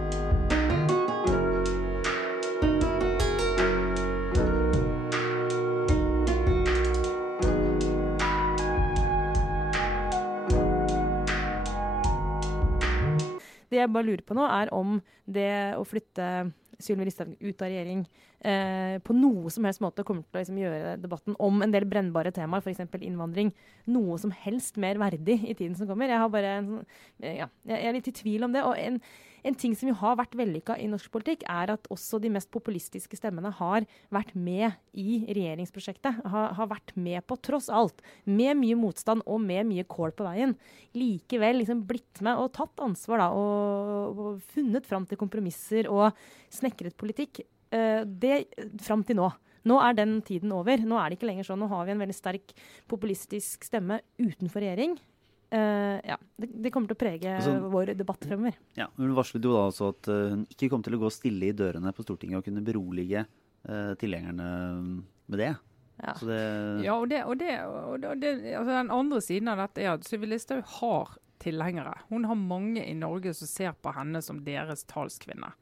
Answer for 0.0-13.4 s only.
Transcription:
Already playing: 808-style bass G#1, woodwind section D#3 G#3 B3 G#4, felt piano F#3 B3 D#4 G#4, downlifter
0.12 closed hi-hat
0.31 808-style bass B1, kick
0.50 nylon-string guitar D#4, clap, closed hi-hat
0.70 808-style bass D#3, nylon-string guitar F4
0.89 nylon-string guitar F#4, celesta C#6, closed hi-hat
1.08 nylon-string guitar G#4
1.24 808-style bass F#1, woodwind section E3 C#4 F#4 A#4, felt piano F#3 C#4, kick, closed hi-hat
1.29 felt piano E4 A#4
1.66 closed hi-hat
2.04 clap, closed hi-hat
2.43 closed hi-hat
2.62 808-style bass F#1, nylon-string guitar D#4, kick
2.81 808-style bass F#1, nylon-string guitar E4, kick, closed hi-hat
3.01 nylon-string guitar F#4
3.20 808-style bass F#1, nylon-string guitar G#4, kick, closed hi-hat
3.39 nylon-string guitar A#4
3.57 felt piano F#3 C#4 E4, clap, closed hi-hat
3.61 felt piano A#4
3.97 closed hi-hat
4.31 808-style bass B1, felt piano F#3 B3, kick, closed hi-hat
4.36 woodwind section D#3 B3, felt piano D#4
4.40 felt piano A4
4.46 felt piano A#4
4.73 808-style bass B2, kick, closed hi-hat
5.12 clap, closed hi-hat
5.50 closed hi-hat
5.88 808-style bass B1, nylon-string guitar D#4, kick, closed hi-hat
6.27 nylon-string guitar F4, closed hi-hat
6.47 808-style bass B1, nylon-string guitar F#4, kick
6.66 clap, closed hi-hat
6.75 closed hi-hat
6.85 closed hi-hat
6.94 closed hi-hat
7.04 closed hi-hat
7.39 808-style bass G#1, felt piano F#3 B3, kick, closed hi-hat
7.43 woodwind section G#3, felt piano D#4
7.47 felt piano G#4
7.81 closed hi-hat
8.19 celesta G#5, soft synth lead B5, clap, closed hi-hat
8.43 celesta B5
8.58 soft synth lead G#5, closed hi-hat
8.77 808-style bass G#1, kick
8.96 808-style bass G#1, kick, closed hi-hat
9.35 808-style bass G#1, kick, closed hi-hat
9.73 808-style bass F#1, clap, closed hi-hat
10.12 soft synth lead F#5, closed hi-hat
10.47 808-style bass G#1, felt piano F#3 B3, kick, closed hi-hat
10.51 felt piano D#4, soft synth lead F#5
10.55 felt piano G#4
10.89 closed hi-hat
11.27 clap, closed hi-hat
11.47 808-style bass F#1
11.66 soft synth lead G#5, closed hi-hat
12.04 808-style bass G#1, celesta A#5, kick, closed hi-hat
12.42 closed hi-hat
12.62 808-style bass B1, kick
12.81 clap, closed hi-hat
13.00 808-style bass D#3
13.19 closed hi-hat

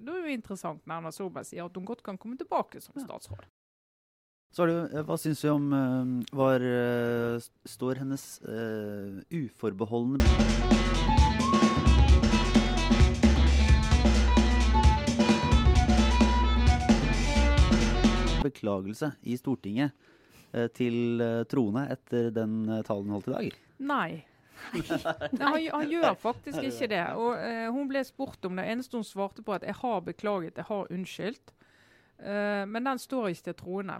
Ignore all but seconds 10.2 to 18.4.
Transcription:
10.25 sub bass F#1, distorted electric guitar F#3, kick, closed hi-hat
10.39 snare
10.49 snare, closed hi-hat
10.61 distorted electric guitar F#4
10.71 distorted electric guitar F#3, snare, closed hi-hat
10.85 closed hi-hat
10.94 distorted electric guitar E3, closed hi-hat
11.07 distorted electric guitar C#4, flute A5, high conga
11.17 distorted electric guitar E3, flute A5, kick, closed hi-hat
11.30 distorted electric guitar A3
11.39 flute C#6, closed hi-hat, high conga
11.53 distorted electric guitar F#4, snare
11.62 snare, closed hi-hat
11.76 low conga
11.85 sub bass C#2, distorted electric guitar E4, kick, closed hi-hat, high conga
11.98 distorted electric guitar C#4, kick
12.08 distorted electric guitar F#3, kick, closed hi-hat
12.22 sub bass F#1, snare
12.31 distorted electric guitar E4, snare, closed hi-hat
12.44 distorted electric guitar F#4, closed hi-hat
12.54 snare, closed hi-hat
12.77 distorted electric guitar E4, closed hi-hat
12.90 distorted electric guitar F#3, snare, high conga
13.00 distorted electric guitar F#3, kick, closed hi-hat
13.14 closed hi-hat
13.23 sub bass C#2, snare, closed hi-hat
13.35 sub bass C#2, distorted electric guitar E3, low conga
13.47 open hi-hat
13.59 distorted electric guitar A3
13.68 sub bass F#1, kick, closed hi-hat
13.83 closed hi-hat
13.91 sub bass B1, distorted electric guitar B3, kick, closed hi-hat
14.05 snare
14.14 snare, closed hi-hat
14.28 distorted electric guitar B4
14.37 distorted electric guitar B3, snare, closed hi-hat
14.51 closed hi-hat
14.60 distorted electric guitar A3, closed hi-hat
14.74 distorted electric guitar F#4, flute A5, high conga
14.83 distorted electric guitar A3, flute A5, kick, closed hi-hat
14.97 distorted electric guitar D4
15.07 closed hi-hat, high conga
15.19 distorted electric guitar B4, snare
15.29 snare, closed hi-hat
15.43 low conga
15.52 sub bass F#1, distorted electric guitar A4, kick, closed hi-hat, high conga
15.65 distorted electric guitar F#4, kick
15.75 distorted electric guitar B3, flute F#5, kick, closed hi-hat
15.88 sub bass B1, flute F#5, snare
15.97 distorted electric guitar A4, snare, closed hi-hat
16.11 distorted electric guitar B4, closed hi-hat
16.20 snare, closed hi-hat
16.44 distorted electric guitar A4
16.56 distorted electric guitar B3, high conga
16.67 distorted electric guitar B3, flute F#5, kick, closed hi-hat
16.80 flute F#5, closed hi-hat
16.89 sub bass F#1, snare, closed hi-hat
17.02 sub bass F#1, distorted electric guitar A3, low conga
17.13 open hi-hat
17.26 distorted electric guitar D4
17.35 sub bass B1, snare, closed hi-hat
17.57 sub bass F#1, distorted electric guitar F#3, kick, closed hi-hat
17.71 snare
17.80 snare, closed hi-hat
17.94 distorted electric guitar F#4
18.04 distorted electric guitar F#3, snare, closed hi-hat
18.16 closed hi-hat
18.27 distorted electric guitar E3, closed hi-hat

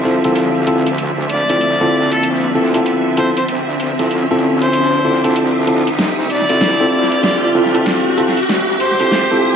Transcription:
Already playing: wobble bass C2, string section D3 F3 C4 E5, riser
0.05 tine electric piano C4 E4 F4 A4
0.24 tine electric piano C4 E4 F4 A4, closed hi-hat
0.36 closed hi-hat
0.56 wobble bass D2
0.67 tine electric piano C4 E4 F4 A4, closed hi-hat
0.86 closed hi-hat
0.98 wobble bass D2, closed hi-hat
1.29 harmonica D5, closed hi-hat
1.49 tine electric piano C4 E4 F4 A4, closed hi-hat
1.61 wobble bass D2, closed hi-hat
1.81 tine electric piano C4 E4 F4 A4
2.12 harmonica A4, closed hi-hat
2.23 wobble bass D2, closed hi-hat
2.55 tine electric piano C4 E4 F4 A4
2.74 tine electric piano C4 E4 F4 A4, closed hi-hat
2.86 closed hi-hat
3.17 tine electric piano C4 E4 F4 A4, harmonica C5, closed hi-hat
3.37 harmonica C5, closed hi-hat
3.48 wobble bass D2, closed hi-hat
3.80 closed hi-hat
3.99 tine electric piano C4 E4 F4 A4, closed hi-hat
4.11 wobble bass D2, closed hi-hat
4.31 wobble bass D2, tine electric piano C4 E4 F4 A4
4.62 harmonica C5, closed hi-hat
4.73 wobble bass D2, closed hi-hat
5.05 tine electric piano C4 E4 F4 A4
5.24 wobble bass D2, tine electric piano C4 E4 F4 A4, closed hi-hat
5.36 closed hi-hat
5.56 wobble bass D2
5.67 tine electric piano C4 E4 F4 A4, closed hi-hat
5.87 wobble bass C2, closed hi-hat
5.99 wobble bass D2, string section G4, snare, closed hi-hat
6.30 harmonica D5, closed hi-hat
6.49 tine electric piano C4 E4 F4 A4, closed hi-hat
6.61 wobble bass D2, snare, closed hi-hat
6.80 tine electric piano C4 E4 F4 A4
7.12 closed hi-hat
7.23 wobble bass D2, harmonica D5, snare, closed hi-hat
7.43 harmonica D5
7.55 tine electric piano C4 E4 F4 A4
7.75 tine electric piano C4 E4 F4 A4, closed hi-hat
7.86 snare, closed hi-hat
8.17 tine electric piano C4 E4 F4 A4, closed hi-hat
8.37 closed hi-hat
8.43 closed hi-hat
8.49 wobble bass D2, snare, closed hi-hat
8.59 closed hi-hat
8.80 harmonica C5, closed hi-hat
9.00 tine electric piano C4 E4 F4 A4, closed hi-hat
9.11 wobble bass D2, snare, closed hi-hat
9.31 tine electric piano C4 E4 F4 A4

